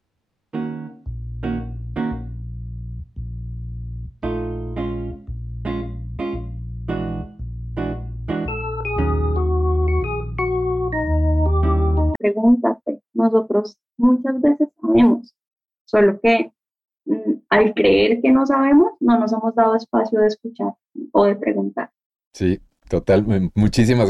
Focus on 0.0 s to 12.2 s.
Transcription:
0.53 hollow-body jazz guitar D#3 A#3 C#4 F#4
1.06 tonewheel organ A#1
1.43 hollow-body jazz guitar D#3 A#3 C#4 F#4
1.96 hollow-body jazz guitar D#3 A#3 C#4 F#4
2.11 tonewheel organ A#1
3.16 tonewheel organ A#1
4.22 tonewheel organ A#1, hollow-body jazz guitar A3 D#4 F4
4.76 hollow-body jazz guitar G#3 C#4 F4
5.27 tonewheel organ A#1
5.65 hollow-body jazz guitar G#3 C#4 F4
6.19 hollow-body jazz guitar G#3 C#4 F4
6.33 tonewheel organ A#1
6.88 hollow-body jazz guitar E3 G#3 D4 F#4
7.39 tonewheel organ A#1
7.77 hollow-body jazz guitar E3 G#3 D4 F#4
8.28 hollow-body jazz guitar E3 G#3 D4 F#4
8.45 tonewheel organ A#1 A4
8.85 tonewheel organ G#4
8.96 tonewheel organ D#2, hollow-body jazz guitar D#3 F#3 C#4
9.36 tonewheel organ F#4
9.88 tonewheel organ F#4
10.02 tonewheel organ A#1 G#4
10.39 tonewheel organ F#4
10.93 tonewheel organ D#4
11.07 tonewheel organ D#2
11.46 tonewheel organ G4
11.63 hollow-body jazz guitar D#3 G3 C#4 E4
11.97 tonewheel organ D#4

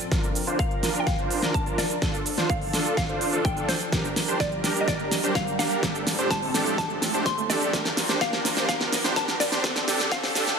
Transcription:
Already playing: analog synth pad F3, synth pluck D5, riser
0.00 shaker
0.12 supersaw synth D4 F4 A#4, analog synth pad D4 A#4, kick, snare, closed hi-hat, shaker
0.23 closed hi-hat, shaker
0.35 open hi-hat, shaker
0.47 supersaw synth D4 F4 C5, closed hi-hat, shaker
0.59 synth pluck F5, kick, closed hi-hat, shaker
0.71 closed hi-hat
0.83 supersaw synth D4 F4 A#4, snare, open hi-hat, shaker
0.95 closed hi-hat, shaker
1.00 synth pluck G5
1.07 synth pluck F5, kick, snare, closed hi-hat, shaker
1.19 supersaw synth D4 F4 C5, closed hi-hat
1.31 open hi-hat, shaker
1.42 supersaw synth D4 F4 A#4, snare, closed hi-hat, shaker
1.54 synth pluck A5, kick, closed hi-hat, shaker
1.66 supersaw synth D4 F4 A#4, closed hi-hat, shaker
1.78 synth pluck D5, snare, open hi-hat, shaker
1.90 closed hi-hat, shaker
2.02 supersaw synth D4 F4 A4, analog synth pad A4, kick, snare, closed hi-hat, shaker
2.14 closed hi-hat, shaker
2.26 open hi-hat, shaker
2.38 supersaw synth D4 F4 C5, snare, closed hi-hat, shaker
2.49 synth pluck F5, kick, closed hi-hat, shaker
2.62 open hi-hat
2.73 supersaw synth D4 F4 A4, snare, open hi-hat, shaker
2.85 closed hi-hat, shaker
2.97 synth pluck F5, kick, snare, closed hi-hat, shaker
3.09 supersaw synth D4 F4 C5, closed hi-hat
3.21 open hi-hat, shaker
3.33 supersaw synth D4 F4 A4, closed hi-hat, shaker
3.45 synth pluck G5, kick, closed hi-hat, shaker
3.57 supersaw synth D4 F4 A4, closed hi-hat, shaker
3.68 synth pluck C5, snare, open hi-hat, shaker
3.81 closed hi-hat, shaker
3.92 analog synth pad G3 A#4, supersaw synth D4 G4 A#4, kick, snare, closed hi-hat, shaker
4.04 closed hi-hat, shaker
4.16 snare, open hi-hat, shaker
4.28 supersaw synth D4 G4 C5, closed hi-hat, shaker
4.40 synth pluck D5, kick, snare, closed hi-hat, shaker
4.52 closed hi-hat
4.64 supersaw synth D4 G4 A#4, snare, open hi-hat, shaker
4.76 closed hi-hat, shaker
4.81 synth pluck D#5
4.88 supersaw synth D4 G4 A#4, synth pluck D5, kick, snare, closed hi-hat, shaker
5.00 closed hi-hat
5.11 snare, open hi-hat, shaker
5.23 supersaw synth D4 G4 C5, closed hi-hat, shaker
5.35 synth pluck F5, kick, snare, closed hi-hat, shaker
5.47 closed hi-hat, shaker
5.59 supersaw synth D4 G4 A#4, synth pluck F5, snare, open hi-hat, shaker
5.71 closed hi-hat, shaker
5.83 analog synth pad A2 F3 C4 A4, supersaw synth D4 G4 A4, kick, snare, closed hi-hat, shaker
5.95 closed hi-hat, shaker
6.07 snare, open hi-hat, shaker
6.19 supersaw synth D4 G4 C5, closed hi-hat, shaker
6.30 synth pluck A5, kick, snare, closed hi-hat, shaker
6.42 open hi-hat
6.54 supersaw synth D4 G4 A4, snare, open hi-hat, shaker
6.66 closed hi-hat, shaker
6.78 supersaw synth D4 G4 A4, synth pluck A5, kick, snare, closed hi-hat, shaker
6.90 closed hi-hat
7.02 snare, open hi-hat, shaker
7.14 supersaw synth D4 G4 C5, closed hi-hat, shaker
7.26 synth pluck C6, kick, snare, closed hi-hat, shaker
7.38 closed hi-hat, shaker
7.50 supersaw synth D4 G4 A4, synth pluck D5, snare, open hi-hat, shaker
7.62 closed hi-hat, shaker
7.73 analog synth pad F3 D4 A#4, supersaw synth D4 G4 A#4, kick, snare, closed hi-hat, shaker
7.85 snare, closed hi-hat, shaker
7.97 snare, open hi-hat, shaker
8.09 supersaw synth D4 G4 C5, snare, closed hi-hat, shaker
8.21 supersaw synth D4 G4 A#4, synth pluck F5, kick, snare, closed hi-hat, shaker
8.33 snare, closed hi-hat
8.45 snare, open hi-hat, shaker
8.57 supersaw synth D4 G4 C5, snare, closed hi-hat, shaker
8.69 supersaw synth D4 G4 A#4, synth pluck F5, kick, snare, closed hi-hat, shaker
8.81 snare, closed hi-hat
8.92 snare, open hi-hat, shaker
9.04 supersaw synth D4 G4 C5, snare, closed hi-hat, shaker
9.16 supersaw synth D4 G4 A#4, synth pluck A5, kick, snare, closed hi-hat, shaker
9.28 snare, closed hi-hat, shaker
9.40 synth pluck D5, snare, open hi-hat, shaker
9.52 supersaw synth D4 G4 C5, snare, closed hi-hat, shaker
9.64 supersaw synth D4 G4 A4, analog synth pad A4, kick, snare, closed hi-hat, shaker
9.76 snare, closed hi-hat, shaker
9.88 supersaw synth D4 G4 A4, snare, open hi-hat, shaker
10.00 snare, closed hi-hat, shaker
10.12 supersaw synth D4 G4 A4, synth pluck F5, kick, snare, closed hi-hat, shaker
10.23 snare, open hi-hat
10.35 supersaw synth D4 G4 A4, snare, open hi-hat, shaker
10.47 snare, closed hi-hat, shaker

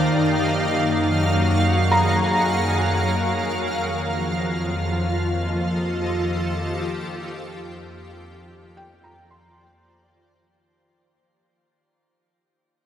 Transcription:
Already playing: double bass section D#2, ambient pad D#3 D#4 G4 D5 F5, synth drone D#3 A#3, felt piano A5
0.20 double bass section F#2, ambient pad F#3
0.89 ambient pad F#4
0.95 ambient pad G#4
1.75 ambient pad A#4
1.92 felt piano A#5
3.64 double bass section F2, ambient pad F3
3.83 ambient pad F4
4.84 ambient pad D#5
4.97 ambient pad A4
5.17 ambient pad G4
7.06 double bass section F2
8.60 ambient pad C5 D5
8.77 felt piano G5
9.04 felt piano A#5
9.31 felt piano C6

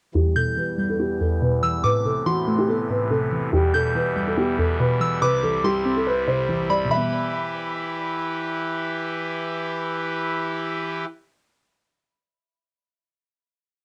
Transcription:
0.15 synth pluck E2, pipe organ E2 E3 G3 B3, grand piano G4
0.36 synth pluck B2, synth bell G6
0.57 synth pluck E3, grand piano B4
0.78 synth pluck G3
0.90 grand piano A4
0.99 synth pluck B3, grand piano G4
1.21 synth pluck E2, grand piano A4
1.42 synth pluck B2, grand piano B4
1.63 synth pluck E3, synth bell E6
1.84 pipe organ A2 C3, synth pluck A2, grand piano B4, synth bell D6
2.05 synth pluck C3, grand piano A4
2.26 synth pluck E3, grand piano F#4, synth bell C6
2.47 synth pluck A3
2.58 grand piano G4
2.68 synth pluck B3, grand piano A4
2.90 synth pluck A2, grand piano B4
3.11 synth pluck C3, grand piano A4
3.32 synth pluck E3
3.53 synth pluck E2, pipe organ E2 B2 G3 E4, grand piano G4
3.74 synth pluck B2, grand piano A4, synth bell G6
3.95 synth pluck E3, grand piano B4
4.16 synth pluck G3
4.27 grand piano A4
4.37 synth pluck B3, grand piano G4
4.58 synth pluck E2, grand piano A4
4.80 synth pluck B2, grand piano B4
5.00 synth pluck E3, synth bell E6
5.22 pipe organ C2 C3 G3, synth pluck C3, grand piano B4, synth bell D6
5.43 synth pluck E3, grand piano A4
5.64 synth pluck G3, grand piano G4, synth bell C6
5.85 synth pluck C4
5.97 grand piano A4
6.06 grand piano B4, synth pluck C5
6.28 synth pluck C3, grand piano C5
6.49 synth pluck E3
6.70 synth pluck G3, grand piano D5, synth bell B5
6.85 synth pluck B2
6.89 synth pluck E3 G3, pipe organ E3 E4 G4 B4, grand piano E5, synth bell B5
6.97 synth pluck B3

